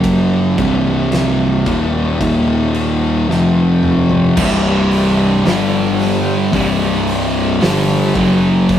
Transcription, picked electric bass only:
Already playing: F#1
0.58 C1
1.67 D#1
2.21 D#1
3.29 F1
4.37 C1
5.45 G1
6.53 C1
7.62 G1
8.15 F#1

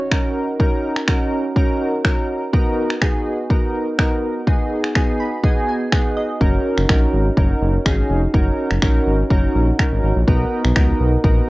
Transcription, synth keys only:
0.11 C#4 D#4 F#4 A#4
0.60 C#4 D#4 F#4 A#4
1.08 C#4 D#4 F#4 A#4
1.57 C#4 D#4 F#4 A#4
2.05 C#4 D#4 F#4 A#4
2.53 B3 D#4 F#4 A#4
3.01 B3 D#4 F#4 G#4
3.50 B3 D#4 F#4 A#4
3.98 B3 D#4 F#4 A#4
4.47 B3 D#4 F#4 G#4
4.95 B3 D#4 F#4 G#4
5.20 B5
5.44 B3 D#4 F#4 G#4 G#5
5.68 G#5
5.92 B3 D#4 F#4 G#4 F#5
6.17 D#5
6.41 C#4 D#4 F#4 A#4
6.89 C#4 D#4 F#4 A#4
7.37 C#4 D#4 F#4 A#4
7.86 C#4 D#4 F#4 G#4
8.34 C#4 D#4 F#4 A#4
8.82 C#4 D#4 F#4 A#4
9.31 C#4 D#4 F#4 A#4
9.79 C#4 D#4 F#4 A#4
10.27 B3 D#4 F#4 A#4
10.76 B3 D#4 F#4 A#4
11.24 B3 D#4 F#4 A#4

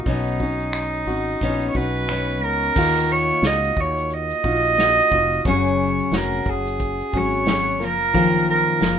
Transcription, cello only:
0.07 D#4
1.70 C#5
1.76 B4
2.44 A#4
3.12 C#5
3.46 D#5
3.80 C#5
4.14 D#5
5.48 C#5
6.16 A#4
6.50 G#4
7.17 C#5
7.83 A#4
8.50 A#4

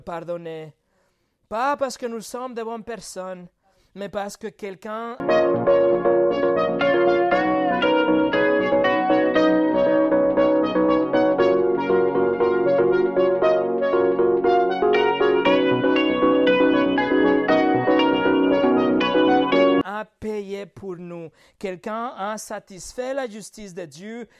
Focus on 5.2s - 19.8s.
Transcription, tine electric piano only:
5.29 F4 A#4 C#5
5.67 F4 A#4 C#5
6.05 F4 A#4 C#5
6.43 F4 A#4 C#5
6.94 F4 A#4 C#5
7.32 D#4 B4 C#5
7.83 D#4 B4 C#5
8.08 D#4 B4 C#5
8.34 D#4 B4 C#5
8.72 D#4 B4 C#5
9.10 D#4 B4 C#5
9.35 D#4 B4 C#5
9.86 D#4 B4 C#5
10.12 D#4 B4 C#5
10.37 D#4 B4 C#5
10.75 D#4 B4 C#5
11.13 D#4 B4 C#5
11.38 F4 F#4 A#4
11.89 F4 F#4 A#4
12.15 F4 F#4 A#4
12.40 F4 F#4 A#4
12.78 F4 F#4 A#4
13.16 F4 F#4 C#5
13.42 F4 F#4 A#4
13.93 F4 F#4 A#4
14.19 F4 F#4 A#4
14.44 F4 F#4 A#4
14.82 F4 F#4 G#4
15.20 F4 F#4 G#4
15.46 C#4 D#4 F#4 B4
15.84 C#4 D#4 F#4 B4
16.22 C#4 D#4 F#4 B4
16.60 C#4 D#4 F#4 B4
17.11 C#4 D#4 F#4 B4
17.49 C#4 D#4 F#4 A#4
17.87 C#4 D#4 F#4 B4
18.25 C#4 D#4 F#4 B4
18.63 B3 C#4 D#4 F#4
19.14 C#4 D#4 F#4 B4
19.52 C#4 F4 F#4 A#4

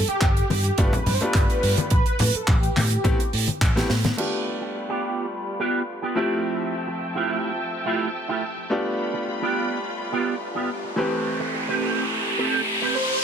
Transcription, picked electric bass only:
0.08 muted picked electric bass stroke
0.22 G1
0.50 G2
0.78 G1
1.07 G2
1.22 muted picked electric bass stroke
1.35 G1
1.63 G2
1.91 A1
2.20 A2
2.35 muted picked electric bass stroke
2.48 A1
2.77 A2
3.05 A1
3.33 A2
3.48 muted picked electric bass stroke
3.61 A1
3.90 A2

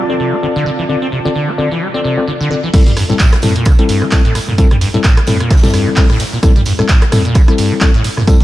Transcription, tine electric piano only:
0.09 C4 F4 A4 D5
0.43 C4 F4 A4 D5
0.89 C4 F4 A4 D5
1.25 C4 F4 A4 D5
1.58 C4 F4 A4 D5
1.94 C4 F4 A4 D5
2.17 C4 F4 A4 D5
2.50 C4 F4 A4 D5
2.73 G3 C4 E4 A4
3.10 G3 C4 E4 A4
3.43 G3 C4 E4 A4
3.79 G3 C4 E4 A4
4.12 G3 C4 E4 A4
4.58 G3 C4 E4 A4
4.94 G3 C4 E4 A4
5.27 G3 C4 E4 A4
5.63 G3 C4 E4 A4
5.97 G3 C4 E4 A4
6.43 G3 C4 E4 A4
6.79 G3 C4 E4 A4
7.12 G3 C4 E4 A4
7.48 G3 C4 E4 A4
7.81 G3 C4 E4 A4
8.27 G3 C4 E4 A4

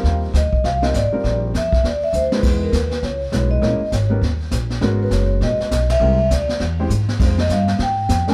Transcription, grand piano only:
Already playing: G3 C4 D#4 F4 A#4
0.82 G3 C4 D#4 F4 A#4
1.13 G3 C4 D#4 F4 A#4
2.32 G#3 B3 D#4 E4 B4
3.32 G#3 B3 D#4 E4 B4
3.61 G#3 A#3 C#4 E4 A#4
4.10 G3 B3 C#4 D#4 A#4
4.81 G#3 B3 C#4 F#4 A#4
6.01 G#3 C4 E4 G4 A#4
6.79 G#3 C4 E4 G4 C5
7.20 G#3 C4 D#4 F4 C5
8.28 G#3 A#3 D4 F4 A#4

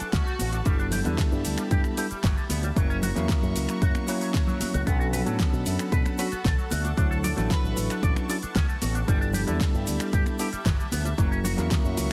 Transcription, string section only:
Already playing: A4 F#5 A5 C#6
0.65 G4 E5 B5
2.77 F#4 A#5 C#6
4.87 A4 F#5 A5 B5
6.71 C#6
9.07 G4 E5 B5
11.18 F#4 A#5 C#6

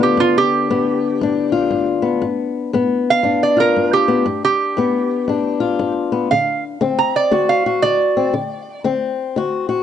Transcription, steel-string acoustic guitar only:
Already playing: G2 D3 D4 F4
0.00 B3
0.17 G2
0.70 G2 B3
1.21 G2 D4
1.52 F4
1.71 G2
2.02 B3
2.22 G2
2.73 G2 B3
3.23 G2 D4
3.57 F4
3.76 G2
4.08 B3
4.26 G2
4.77 G2 B3
5.28 G2 D4
5.60 F4
5.79 G2
6.12 B3
6.32 D3
6.81 D3 C4
7.31 D3 F#4
7.66 F#4
7.83 D3
8.17 C4
8.34 D3
8.84 D3 C4
9.36 D3 F#4
9.69 F#4

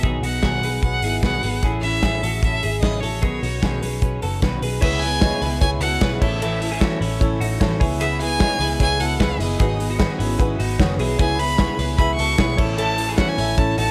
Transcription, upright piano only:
4.81 E4 B4 C#5
5.20 E4 B4 D#5
5.61 E4 B4 C#5
6.01 E4 B4 C#5
6.21 E4 A4 C#5
6.80 E4 A4 C#5
7.21 E4 A4 C#5
7.60 E4 A4 C#5
7.80 E4 B4 C#5
8.39 E4 B4 D#5
8.80 E4 B4 C#5
9.20 E4 B4 E5
9.60 F#4 G#4 B4
9.99 F#4 G#4 B4
10.39 F#4 G#4 B4
10.79 F#4 G#4 C#5
11.18 E4 B4 C#5
11.58 E4 B4 C#5
11.98 E4 B4 E5
12.38 E4 B4 C#5
12.57 E4 A4 C#5
13.18 E4 A4 C#5
13.58 E4 A4 C#5

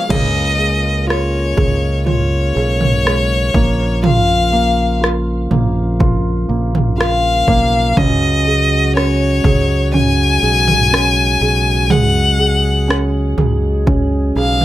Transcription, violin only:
Already playing: F5
0.11 D#5
1.09 C#5
2.08 C#5
4.05 F5
6.99 F5
7.97 D#5
8.96 C#5
9.94 G#5
11.91 F#5
14.37 F5

